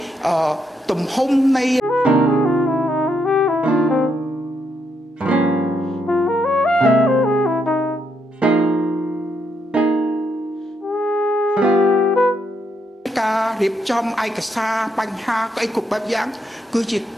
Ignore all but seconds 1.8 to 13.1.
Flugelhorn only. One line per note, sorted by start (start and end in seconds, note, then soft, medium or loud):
1.80 1.91 G#4 medium
1.90 2.08 B4 medium
2.06 2.29 A#4 medium
2.27 2.47 G#4 medium
2.45 2.69 F4 medium
2.67 2.90 E4 medium
2.88 3.10 D#4 medium
3.08 3.27 F4 medium
3.25 3.50 G4 medium
3.48 3.70 E4 medium
3.68 3.90 F4 medium
3.90 4.06 C4 medium
6.08 6.30 F4 medium
6.28 6.47 A#4 medium
6.45 6.67 C#5 medium
6.66 6.88 F5 loud
6.87 7.09 E5 medium
7.08 7.26 C5 medium
7.25 7.48 G#4 medium
7.46 7.60 E4 medium
7.66 7.97 D#4 medium
10.83 11.64 G#4 medium
11.63 12.16 G4 medium
12.16 12.31 B4 medium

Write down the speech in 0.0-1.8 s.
អឺទំហំនៃ